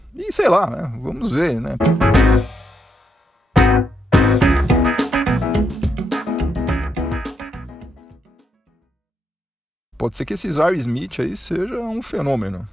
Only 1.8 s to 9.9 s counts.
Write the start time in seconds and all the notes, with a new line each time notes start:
1.85 E3, closed hi-hat, low conga
2.00 G1 A3 C#4 E4 G#4 C#5, closed hi-hat
2.14 G#1 B3 C4 D#4 F#4 B4 D#5, kick, snare, crash
3.56 G#1 B3 C4 D#4 F#4 B4 F#5, kick, snare
4.12 G#1 B3 C4 D#4 F#4 B4 D#5, kick, snare, crash
4.41 C#2 B3 C#4 D#4 E4 G#4, kick, closed hi-hat, muted conga, low conga
4.57 muted clean electric guitar stroke, closed hi-hat
4.69 C#2 B3 E4 G#4 A#4 D#5, kick, closed hi-hat
4.84 B3 D#4 E4 G#4, closed hi-hat
4.98 muted clean electric guitar stroke, snare, closed hi-hat, muted conga
5.13 B3 C#4 D#4 E4 G#4, muted upright bass stroke
5.26 B1 B3 D#4 E4 G#4, open hi-hat, high conga, low conga
5.41 B3 E4 G#4 A#4 E5, closed hi-hat
5.54 C#2 G#3, kick, closed hi-hat, muted conga, high conga
5.70 snare, closed hi-hat, muted conga
5.83 C#3, muted clean electric guitar stroke, kick, closed hi-hat
5.98 F#3, closed hi-hat, high conga
6.11 B3 D#4 E4 G#4, snare, closed hi-hat
6.27 B3 E4 G#4 D#5, closed hi-hat, muted conga, high conga
6.39 C#2 E3, closed hi-hat, low conga
6.55 C2 B3 E4 G#4 D#5, closed hi-hat
6.68 C#2 B3 C#4 D#4 E4 G#4, kick, closed hi-hat, muted conga, low conga
6.83 muted clean electric guitar stroke, closed hi-hat
6.96 C#2 B3 E4 G#4 D#5, closed hi-hat
7.11 B3 D#4 E4 G#4, kick, closed hi-hat
7.25 muted clean electric guitar stroke, snare, closed hi-hat, muted conga
7.40 B3 C#4 D#4 E4 G#4, muted upright bass stroke
7.53 B1 B3 D#4 E4 G#4, open hi-hat, high conga, low conga
7.68 B3 E4 G#4 D#5, closed hi-hat
7.81 C#2 G#3, kick, closed hi-hat, muted conga, high conga
7.96 B3 E4 G#4 E5, snare, closed hi-hat, muted conga
8.10 C#3, muted clean electric guitar stroke, kick, closed hi-hat
8.25 F#3 B3 E4 G#4 D#5, closed hi-hat, high conga
8.38 D#4 B4, snare, closed hi-hat
8.53 E4 C#5, closed hi-hat, muted conga, high conga
8.66 C#2 E3 B3 E4 F#4 G#4 D#5, closed hi-hat, low conga
8.82 C2 D#4 B4, closed hi-hat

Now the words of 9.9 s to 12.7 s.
Pode ser que esse Zary Smith aí seja um fenômeno.